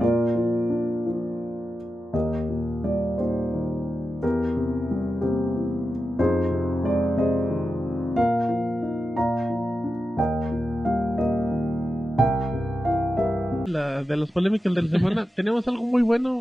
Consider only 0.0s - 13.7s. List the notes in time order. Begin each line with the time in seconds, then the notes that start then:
0.01 A#2 F4 A#4 D5
0.35 F3
0.70 D4
1.06 F3
2.13 D#2 G4 A#4 D#5
2.49 A#2
2.84 G3 D5
3.18 A#2 D#4 G4 C5
3.54 D#3
4.23 E2 G4 A#4
4.57 C3
4.91 G3
5.21 C3 A#3 C4 G4
5.55 E3
6.19 F2 D#4 G#4 C5
6.51 C3
6.83 G#3 D5
7.17 C3 G#4 C5 D#5
7.50 D#3
8.16 A#2 A#4 F5
8.49 F3
8.82 D#4
9.16 A#2 D5 F5 A#5
9.50 F3
9.84 D4
10.17 D#2 A#4 D#5 G5
10.52 A#2
10.85 G3 F5
11.18 A#2 G4 A#4 D#5
11.52 D#3
12.18 C2 A#4 E5 G5
12.53 G2
12.85 E3 F5
13.17 G2 G4 A#4 E5
13.52 C3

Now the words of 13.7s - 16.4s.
la, de las polémicas de la semana. Tenemos algo muy bueno